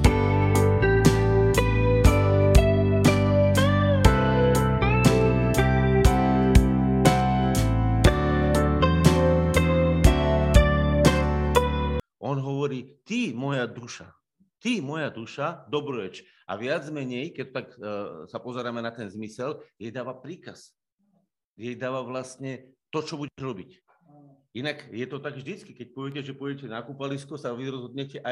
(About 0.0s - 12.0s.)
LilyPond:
<<
  \new Staff \with { instrumentName = "Clean electric guitar" } { \time 4/4 \key g \major \tempo 4 = 60 a'8. g'8. b'8 d''8 e''8 d''8 d''8 | b'8. a'8. g'2 r8 | d''8. c''8. c''8 e''8 d''8 c''8 b'8 | }
  \new Staff \with { instrumentName = "Grand piano" } { \time 4/4 \key g \major <b d' g'>8 <b d' g'>8 <b d' g'>4 <b d' a'>4 <b d' g'>4 | <c' e' a'>8 <c' e' a'>8 <c' e' g'>4 <c' e' fis''>4 <c' e' fis''>4 | <c' d' fis'>8 <c' d' a'>8 <c' d' fis'>4 <c' d' fis'>4 <c' d' fis'>4 | }
  \new Staff \with { instrumentName = "Grand piano" } { \clef bass \time 4/4 \key g \major <g, d>4. r2 r8 | g,4. r2 r8 | a,4. r2 r8 | }
  \new Staff \with { instrumentName = "Steel-string acoustic guitar" } { \time 4/4 \key g \major <g, d g b d' g'>4 <g b d' g'>8 <g b d' g'>8 <g, d g b d' g'>4 <g b d' g'>8 <g b d' g'>8 | <c g c' e' a'>4 <g c' e' a'>8 <c' e' a'>8 <c g c' e' a'>4 <g c' e' a'>4 | <d fis c' d' a'>4 <fis c' d' a'>8 <c' d' a'>8 <d fis c' d' a'>4 <fis c' d' a'>4 | }
  \new Staff \with { instrumentName = "Fretless electric bass" } { \clef bass \time 4/4 \key g \major g,,8. a,,8. a,,8 g,,2 | c,8. b,,8. c,8 c,4. a,,8 | d,8. e,8. e,8 d,2 | }
  \new DrumStaff \with { instrumentName = "Drums" } \drummode { \time 4/4 <hh bd>8 hh8 <hh sn>8 hh8 <hh bd>8 <hh bd>8 <hh sn>8 <hh sn>8 | <hh bd>8 hh8 <hh sn>8 hh8 <hh bd>8 <hh bd>8 <hh sn>8 <hh sn>8 | <hh bd>8 hh8 <hh sn>8 hh8 <hh bd>8 <hh bd>8 <hh sn>8 hh8 | }
>>